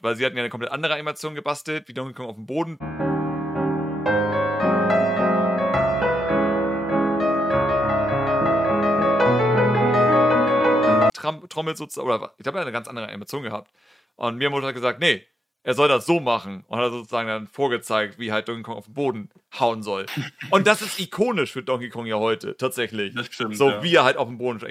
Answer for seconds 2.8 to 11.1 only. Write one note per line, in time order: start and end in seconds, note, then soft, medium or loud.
2.80 4.04 D#2 soft
2.99 3.44 D#3 soft
2.99 3.44 G3 soft
2.99 3.44 C#4 soft
3.55 3.98 D#3 soft
3.55 3.98 G3 soft
3.55 3.98 C#4 soft
4.06 5.69 G#2 medium
4.06 4.35 C5 medium
4.32 4.59 C#5 medium
4.60 5.07 F#3 soft
4.60 5.08 G#3 soft
4.60 5.08 C4 soft
4.60 4.87 D#5 medium
4.90 5.19 E5 medium
5.16 5.63 F#3 soft
5.16 5.63 G#3 soft
5.16 5.63 C4 soft
5.16 5.60 D#5 medium
5.58 5.72 C#5 medium
5.74 7.48 C#2 soft
5.74 6.02 E5 medium
6.02 6.28 B4 medium
6.29 6.78 E3 soft
6.29 6.78 G#3 soft
6.29 6.78 C#4 soft
6.29 6.88 C#5 medium
6.89 7.40 E3 soft
6.89 7.40 G#3 soft
6.89 7.41 C#4 soft
6.89 7.19 C#5 medium
7.20 7.52 D#5 medium
7.50 9.20 C#2 soft
7.50 7.72 C#5 medium
7.69 7.91 D#5 medium
7.82 8.93 G#2 soft
7.89 8.08 E5 medium
8.08 9.21 C#3 soft
8.08 8.28 C#5 medium
8.27 8.46 D#5 medium
8.41 8.96 E3 soft
8.46 8.67 E5 medium
8.64 8.84 C#5 medium
8.69 9.22 G#3 soft
8.83 9.04 D#5 medium
8.98 9.24 E3 soft
8.98 9.22 C#5 medium
9.20 9.41 B4 medium
9.25 10.83 B2 medium
9.39 9.58 A4 medium
9.53 10.58 G#3 soft
9.57 9.78 B4 medium
9.75 9.94 G#4 medium
9.80 10.32 B3 soft
9.94 10.14 D#5 medium
10.07 10.58 D#4 soft
10.12 10.30 C#5 medium
10.30 10.85 B3 medium
10.30 10.48 B4 medium
10.47 10.66 C#5 medium
10.60 10.86 D#4 medium
10.64 10.83 B4 medium
10.83 11.10 A2 medium
10.83 11.03 D#5 medium
11.01 11.10 E5 medium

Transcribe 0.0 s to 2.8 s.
Weil sie hatten ja eine komplett andere Animation gebastelt, wie Donkey Kong auf den Boden